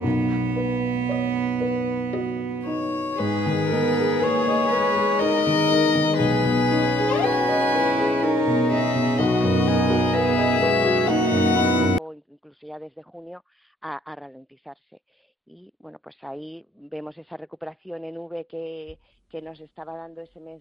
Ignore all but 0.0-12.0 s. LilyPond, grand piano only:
\new Staff \with { instrumentName = "Grand piano" } { \time 3/4 \key b \major \tempo 4 = 61 b,,8 b'8 cis''8 b'8 fis'8 dis'8 | \key gis \minor gis,16 dis16 dis'16 gis'16 b'16 dis''16 b'16 gis'16 dis'16 dis16 dis'16 dis16 | b,,16 b,16 dis'16 gis'16 b'16 dis''16 b'16 gis'16 dis'16 b,16 dis'16 b,16 | b,,16 fis,16 dis'16 fis'16 b'16 dis''16 b'16 fis'16 dis'16 fis,16 dis'16 fis,16 | }